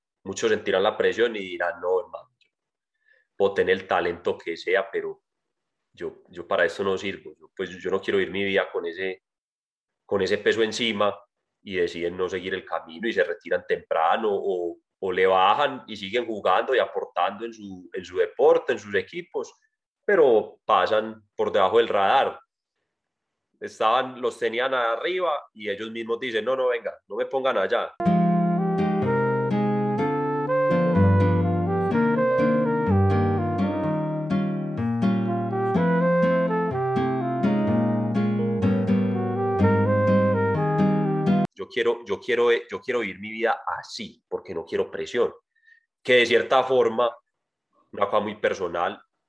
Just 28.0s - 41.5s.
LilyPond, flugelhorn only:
\new Staff \with { instrumentName = "Flugelhorn" } { \time 4/4 \key c \minor \tempo 4 = 125 f'4 g'4 bes'4 aes'4 | a'4 c''4 b'4 f'8 g'8 | bes'8 c''4 bes'8 g'4 f'8 ees'8~ | ees'4 r2 f'8 g'8 |
b'8 c''4 a'8 g'4 f'8 ees'8~ | ees'4 r2 fis'8 g'8 | bes'8 c''4 bes'8 aes'4 g'8 f'8 | }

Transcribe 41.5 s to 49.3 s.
yo quiero, yo quiero, yo quiero vivir mi vida así, porque no quiero presión. Que de cierta forma, una cosa muy personal,